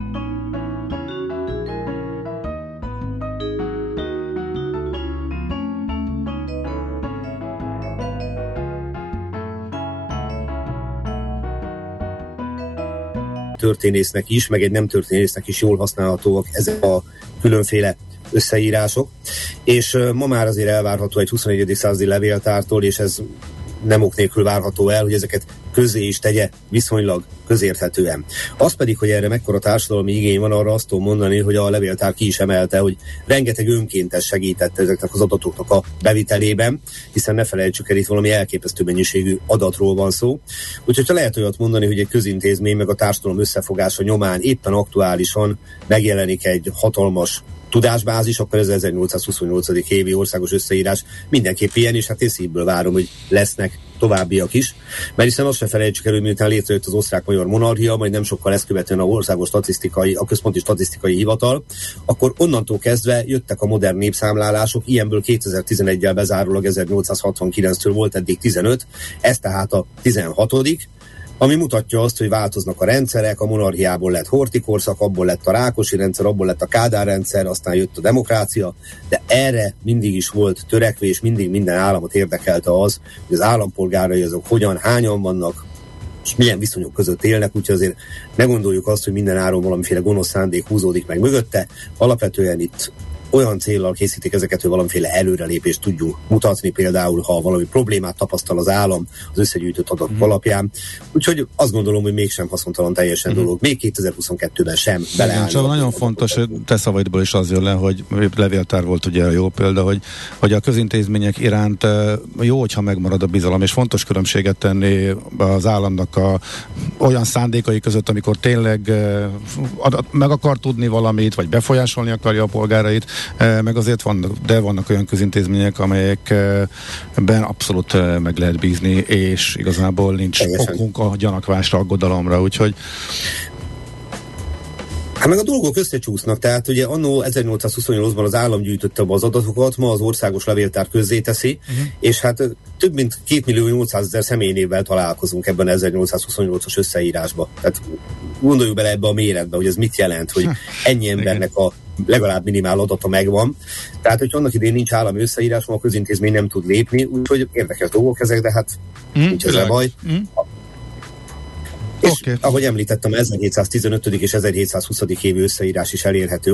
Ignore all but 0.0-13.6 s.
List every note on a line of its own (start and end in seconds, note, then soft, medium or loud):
0.00 0.85 A1 medium
0.00 0.12 G#3 medium
0.00 0.12 B3 medium
0.14 0.88 B3 medium
0.14 0.46 C#4 medium
0.14 0.87 D#4 medium
0.14 0.46 C#5 medium
0.14 0.46 C#6 medium
0.53 0.84 E3 medium
0.53 0.84 C#4 medium
0.53 0.85 C#5 medium
0.90 1.44 E2 medium
0.90 1.22 C#3 medium
0.90 1.23 C#4 medium
0.90 1.10 C#4 medium
0.90 1.10 E4 medium
0.90 1.23 C#5 medium
1.08 1.46 C#4 medium
1.08 1.49 F#4 medium
1.29 1.61 E3 medium
1.29 1.61 E4 medium
1.29 1.61 E5 medium
1.47 2.38 A#1 medium
1.47 1.58 E4 medium
1.47 1.56 G#4 loud
1.66 1.83 G#3 medium
1.66 2.41 E4 medium
1.66 1.83 G#4 medium
1.66 2.39 A#4 medium
1.66 1.84 G#5 medium
1.87 2.18 C#3 medium
1.87 2.18 C#4 medium
1.87 2.18 C#5 medium
2.25 2.41 E3 medium
2.25 2.41 E4 medium
2.25 2.41 E5 medium
2.44 2.79 D#2 medium
2.44 2.75 D#4 medium
2.44 2.76 D#5 medium
2.44 2.76 D#6 medium
2.82 3.00 A1 medium
2.82 3.14 B3 medium
2.82 3.14 B4 medium
2.82 3.14 B5 medium
3.01 3.91 G#1 medium
3.20 3.52 D#4 medium
3.20 3.52 D#5 medium
3.20 3.52 D#6 medium
3.40 3.93 D#4 medium
3.40 3.99 G#4 loud
3.59 3.90 F#3 medium
3.59 3.91 F#4 medium
3.59 3.91 F#5 medium
3.97 4.50 D#2 medium
3.97 4.28 D#3 medium
3.97 4.29 D#4 medium
3.97 4.52 D#4 medium
3.97 4.51 F#4 loud
3.97 4.29 D#5 medium
4.36 4.67 F#3 medium
4.36 4.67 F#4 medium
4.36 4.67 F#5 medium
4.54 5.44 C#2 medium
4.54 4.84 D#4 medium
4.54 4.84 F#4 loud
4.73 4.89 A3 medium
4.73 4.89 A4 medium
4.73 4.89 A5 medium
4.86 4.93 F4 medium
4.93 5.24 C#3 medium
4.93 5.24 C#4 medium
4.93 5.29 C#4 medium
4.93 5.29 E4 loud
4.93 5.24 C#5 medium
5.31 5.47 F3 medium
5.31 5.40 F3 medium
5.31 5.39 B3 medium
5.31 5.47 F4 medium
5.31 5.47 F5 medium
5.49 5.85 F2 medium
5.49 5.87 A3 medium
5.49 5.82 C#4 medium
5.49 5.88 C#4 medium
5.49 5.82 C#5 medium
5.49 5.82 C#6 medium
5.88 6.06 D2 medium
5.88 6.20 A3 medium
5.88 6.25 A3 medium
5.88 6.28 C#4 medium
5.88 6.20 A4 medium
5.88 6.20 A5 medium
6.07 6.97 C#2 medium
6.26 7.00 B3 medium
6.26 6.42 C#4 medium
6.26 7.00 D#4 medium
6.26 6.42 C#5 medium
6.26 6.42 C#6 medium
6.48 6.65 B4 medium
6.48 6.65 D#5 loud
6.64 6.96 E3 medium
6.64 6.96 C#4 medium
6.64 7.19 A4 medium
6.64 6.96 B4 medium
6.64 7.23 C#5 medium
7.03 7.56 G#1 medium
7.03 7.34 C#3 medium
7.03 7.35 C#4 medium
7.03 7.35 C#5 medium
7.24 7.59 C#5 medium
7.24 7.59 E5 medium
7.41 7.57 E3 medium
7.41 7.57 E4 medium
7.41 7.57 G#4 medium
7.60 8.50 G#1 medium
7.60 7.92 E3 medium
7.60 7.92 E4 medium
7.60 7.92 G#4 medium
7.82 7.91 C#5 medium
7.82 7.90 E5 medium
7.98 8.30 B2 medium
7.98 8.30 B3 medium
7.98 8.30 B4 medium
7.98 8.18 B4 medium
7.98 8.19 F5 loud
8.20 8.73 B4 medium
8.20 8.73 D#5 medium
8.36 8.52 D#3 medium
8.36 8.53 D#4 medium
8.36 8.53 F#4 medium
8.55 8.92 C#2 medium
8.55 8.87 F3 medium
8.55 8.87 F4 medium
8.55 8.88 G#4 medium
8.94 9.12 F2 medium
8.94 9.26 F3 medium
8.94 9.26 F4 medium
8.94 9.26 G#4 medium
9.13 10.03 F#2 medium
9.33 9.64 A2 medium
9.33 9.64 A3 medium
9.33 9.65 A4 medium
9.72 10.03 C#3 medium
9.72 10.03 C#4 medium
9.72 10.03 E4 medium
9.72 10.07 E5 medium
9.72 10.07 G#5 loud
10.09 10.63 C#2 medium
10.09 10.41 A2 medium
10.09 10.41 A3 medium
10.09 10.41 A4 medium
10.09 10.28 D#5 medium
10.09 10.28 F#5 loud
10.29 11.01 C#5 medium
10.29 11.08 E5 medium
10.48 10.63 C#3 medium
10.48 10.63 C#4 medium
10.48 10.64 E4 medium
10.66 11.56 B1 medium
10.66 10.98 C#3 medium
10.66 10.98 C#4 medium
10.66 10.98 E4 medium
11.05 11.36 A2 medium
11.05 11.36 A3 medium
11.05 11.36 A4 medium
11.05 12.16 D#5 medium
11.05 12.16 F#5 medium
11.43 11.59 D#3 medium
11.43 11.59 D#4 medium
11.43 11.59 F#4 medium
11.62 11.98 F#2 medium
11.62 11.94 D#3 medium
11.62 11.94 D#4 medium
11.62 11.94 F#4 medium
12.00 12.18 F#2 medium
12.00 12.31 D#3 medium
12.00 12.32 D#4 medium
12.00 12.32 F#4 medium
12.19 13.09 E2 medium
12.38 12.70 B2 medium
12.38 12.70 B3 medium
12.38 12.70 B4 medium
12.58 12.66 B4 medium
12.58 12.68 E5 medium
12.77 13.08 E3 medium
12.77 13.09 D#4 medium
12.77 13.09 E4 medium
12.77 13.31 B4 medium
12.77 13.35 D#5 medium
13.14 13.55 B1 medium
13.14 13.47 B2 medium
13.14 13.47 B3 medium
13.14 13.47 B4 medium
13.36 13.55 D#5 medium
13.36 13.55 F#5 loud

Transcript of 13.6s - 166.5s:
történésznek is, meg egy nem történésznek is jól használhatóak ezek a különféle összeírások, és ma már azért elvárható egy 21. századi levéltártól, és ez nem ok nélkül várható el, hogy ezeket közé is tegye viszonylag közérthetően. Az pedig, hogy erre mekkora társadalmi igény van, arra azt tudom mondani, hogy a levéltár ki is emelte, hogy rengeteg önkéntes segített ezeknek az adatoknak a bevitelében, hiszen ne felejtsük el, itt valami elképesztő mennyiségű adatról van szó. Úgyhogy ha lehet olyat mondani, hogy egy közintézmény meg a társadalom összefogása nyomán éppen aktuálisan megjelenik egy hatalmas tudásbázis, akkor ez 1828. évi országos összeírás. Mindenképp ilyen, és hát én szívből várom, hogy lesznek továbbiak is, mert hiszen azt se felejtsük el, hogy miután létrejött az osztrák-magyar monarchia, majd nem sokkal ezt követően a országos statisztikai, a központi statisztikai hivatal, akkor onnantól kezdve jöttek a modern népszámlálások, ilyenből 2011-el bezárólag 1869-től volt eddig 15, ez tehát a 16 ami mutatja azt, hogy változnak a rendszerek, a monarchiából lett hortikorszak, abból lett a Rákosi rendszer, abból lett a Kádár rendszer, aztán jött a demokrácia, de erre mindig is volt törekvés, mindig minden államot érdekelte az, hogy az állampolgárai azok hogyan, hányan vannak, és milyen viszonyok között élnek, úgyhogy azért ne gondoljuk azt, hogy minden áron valamiféle gonosz szándék húzódik meg mögötte. Alapvetően itt olyan célral készítik ezeket, hogy valamiféle előrelépést tudjunk mutatni, például ha valami problémát tapasztal az állam az összegyűjtött adatok mm. alapján. Úgyhogy azt gondolom, hogy mégsem haszontalan teljesen mm. dolog. Még 2022-ben sem beleállni. Csak nagyon fontos, hogy te szavaidból is az jön le, hogy levéltár volt ugye a jó példa, hogy, hogy a közintézmények iránt jó, hogyha megmarad a bizalom, és fontos különbséget tenni az államnak a olyan szándékai között, amikor tényleg meg akar tudni valamit, vagy befolyásolni akarja a polgárait, meg azért vannak, de vannak olyan közintézmények, amelyekben abszolút meg lehet bízni, és igazából nincs Teljesen. okunk a gyanakvásra, aggodalomra, úgyhogy Hát meg a dolgok összecsúsznak, tehát ugye annó 1828-ban az állam gyűjtötte be az adatokat, ma az országos levéltár közzéteszi, uh-huh. és hát több mint 2 millió 800 ezer személynévvel találkozunk ebben 1828-as összeírásba. Tehát gondoljuk bele ebbe a méretbe, hogy ez mit jelent, hogy ennyi embernek a legalább minimál adata megvan. Tehát, hogy annak idén nincs állami összeírás, a közintézmény nem tud lépni, úgyhogy érdekes dolgok ezek, de hát mm, nincs ezzel baj. Mm. És okay. ahogy említettem, 1715. és 1720. évi összeírás is elérhető